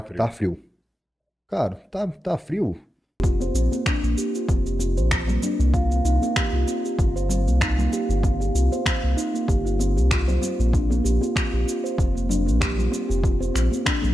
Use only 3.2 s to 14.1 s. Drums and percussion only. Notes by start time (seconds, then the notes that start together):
3.23 kick, cabasa
3.40 high conga, cabasa
3.55 cabasa
3.72 high conga, cabasa
3.86 finger snap, kick, cabasa
4.04 cabasa
4.18 cabasa
4.35 cabasa
4.49 kick, cabasa
4.66 cabasa
4.79 muted conga, cabasa
4.97 cabasa
5.11 finger snap, kick, cabasa
5.28 muted conga, low conga, cabasa
5.42 muted conga, low conga, cabasa
5.60 cabasa
5.74 kick, cabasa
5.90 high conga, cabasa
6.05 cabasa
6.22 high conga, cabasa
6.36 finger snap, kick, cabasa
6.68 cabasa
6.85 cabasa
6.99 kick, cabasa
7.17 cabasa
7.29 low conga, cabasa
7.48 cabasa
7.61 finger snap, kick, cabasa
7.78 low conga, cabasa
7.92 muted conga, cabasa
8.10 cabasa
8.23 kick, cabasa
8.40 high conga, cabasa
8.56 cabasa
8.72 high conga, cabasa
8.85 finger snap, kick, muted conga, cabasa
9.18 cabasa
9.35 cabasa
9.48 kick, cabasa
9.67 cabasa
9.79 muted conga, cabasa
9.98 cabasa
10.11 finger snap, kick, cabasa
10.28 muted conga, low conga, cabasa
10.42 muted conga, low conga, cabasa
10.60 cabasa
10.73 kick, cabasa
10.90 high conga, cabasa
11.06 cabasa
11.21 high conga, cabasa
11.36 finger snap, kick, cabasa
11.68 cabasa
11.86 cabasa
11.98 kick, cabasa
12.17 cabasa
12.29 low conga, cabasa
12.48 cabasa
12.61 finger snap, kick, cabasa
12.78 low conga, cabasa
12.92 muted conga, cabasa
13.11 cabasa
13.24 kick, cabasa
13.40 high conga, cabasa
13.56 finger snap, cabasa
13.72 high conga, cabasa
13.85 finger snap, kick, muted conga, cabasa
14.02 high conga, low conga, cabasa